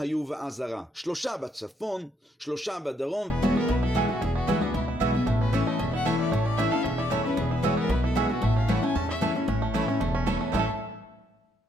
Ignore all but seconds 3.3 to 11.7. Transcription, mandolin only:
3.43 3.53 B3 medium
3.43 3.53 F#4 medium
3.43 3.53 E5 medium
3.43 3.53 G#5 loud
3.95 4.05 B3 medium
3.95 4.05 F#4 medium
3.95 4.05 E5 medium
3.95 4.06 G#5 medium
4.47 4.57 B3 medium
4.47 4.58 F#4 medium
4.47 4.58 E5 medium
4.47 4.58 G#5 medium
5.00 5.10 B3 medium
5.00 5.10 F#4 loud
5.00 5.10 E5 loud
5.00 5.11 G#5 loud
5.53 5.63 A3 medium
5.53 5.63 E4 medium
5.53 5.63 C#5 medium
5.53 5.63 A5 medium
6.05 6.15 A3 medium
6.05 6.15 E4 medium
6.05 6.15 C#5 loud
6.05 6.16 A5 loud
6.58 6.68 A3 medium
6.58 6.68 E4 medium
6.58 6.68 C#5 medium
6.58 6.68 A5 medium
7.10 7.20 A3 medium
7.10 7.20 E4 medium
7.10 7.21 C#5 loud
7.10 7.21 A5 medium
7.63 7.73 B3 medium
7.63 7.73 F#4 medium
7.63 7.73 E5 loud
7.63 7.74 G#5 loud
8.16 8.25 B3 loud
8.16 8.26 F#4 medium
8.16 8.26 E5 loud
8.16 8.26 G#5 loud
8.69 8.78 A3 medium
8.69 8.78 E4 medium
8.69 8.79 C#5 medium
8.69 8.79 A5 medium
9.21 9.31 A3 medium
9.21 9.31 E4 medium
9.21 9.32 C#5 medium
9.21 9.32 A5 loud
9.74 9.84 A3 medium
9.74 9.84 E4 medium
9.74 9.84 C#5 medium
9.74 9.84 A5 medium
10.26 10.36 A3 medium
10.26 10.36 E4 medium
10.26 10.37 C#5 loud
10.26 10.37 A5 medium
10.52 10.64 A3 medium
10.52 10.64 E4 medium
10.52 10.65 C#5 medium
10.52 10.65 A5 loud

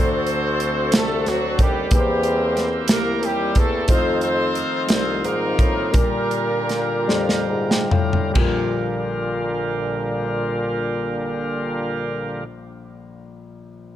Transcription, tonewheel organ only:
0.00 1.87 D3 medium
0.00 1.87 A3 medium
0.00 1.88 C4 soft
0.00 1.88 F#5 medium
1.92 3.85 A#3 medium
1.92 3.85 C4 medium
1.92 3.85 E4 medium
1.92 3.85 G4 medium
3.91 5.92 D#3 medium
3.91 5.91 F3 soft
3.91 5.91 C4 medium
3.91 5.91 F4 medium
5.93 6.01 C#3 soft
5.93 8.32 G3 medium
5.93 8.32 F4 medium
5.93 8.32 A#4 medium
6.00 8.34 D3 medium
8.34 12.45 D3 medium
8.34 12.43 G3 medium
8.34 12.44 A#3 medium
8.34 12.44 F4 medium

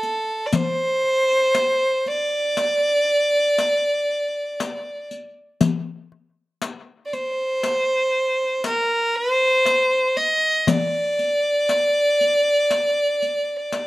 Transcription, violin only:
0.00 0.48 A4 medium
0.46 0.56 D5 medium
0.55 2.09 C5 loud
2.08 5.11 D5 loud
7.06 7.15 D5 medium
7.13 8.66 C5 medium
8.67 9.17 A#4 medium
9.15 10.19 C5 loud
10.17 10.70 D#5 loud
10.68 13.87 D5 loud

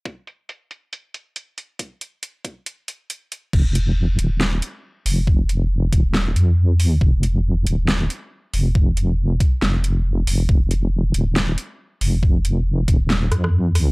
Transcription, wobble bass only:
3.53 4.17 F1 medium
4.19 4.61 D#1 loud
5.06 5.91 F1 medium
5.93 6.35 D#1 medium
6.36 6.81 F2 medium
6.81 7.00 E2 medium
7.01 7.65 F1 loud
7.66 8.08 D#1 loud
8.54 9.39 F1 loud
9.62 10.26 F1 medium
10.27 10.48 F1 medium
10.49 11.13 F1 medium
11.14 11.56 D#1 medium
12.01 12.87 F1 loud
12.88 13.30 D#1 medium
13.32 13.91 F2 medium

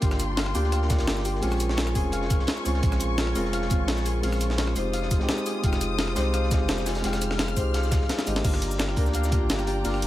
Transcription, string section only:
0.00 1.39 F4 medium
0.00 4.72 A#4 medium
0.00 1.39 G5 medium
0.00 1.41 C6 loud
1.43 8.40 F4 medium
1.43 4.73 G#5 medium
1.43 4.73 C#6 medium
4.76 8.41 C5 medium
4.76 6.84 D#6 loud
6.87 8.43 F6 medium
8.44 10.07 F4 medium
8.44 10.07 D5 medium
8.44 10.07 G5 medium
8.44 10.07 A#5 medium

